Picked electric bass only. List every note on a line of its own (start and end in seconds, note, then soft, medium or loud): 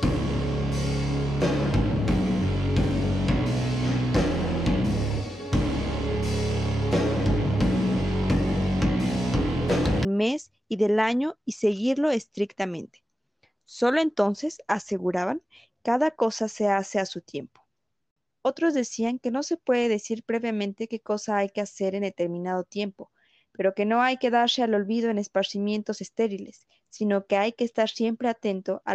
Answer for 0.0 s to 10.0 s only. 0.02 1.70 C#1 medium
1.74 1.90 G#1 loud
1.91 2.07 C#1 medium
2.08 2.40 B1 loud
2.43 3.25 F#1 medium
3.28 4.11 B1 medium
4.14 4.63 E1 medium
4.66 4.83 B1 loud
4.84 5.16 C#1 medium
5.53 7.22 C#1 medium
7.26 7.42 G#1 medium
7.43 7.59 C#1 medium
7.60 7.93 B1 loud
7.95 8.78 F#1 medium
8.82 9.30 B1 medium
9.34 9.82 E1 medium
9.86 10.02 C#1 medium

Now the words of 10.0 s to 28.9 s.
mes y del año y seguirlo estrictamente. Solo entonces, aseguraban, cada cosa se hace a su tiempo. Otros decían que no se puede decir previamente qué cosa hay que hacer en determinado tiempo, pero que no hay que darse al olvido en esparcimientos estériles, sino que hay que estar siempre atento a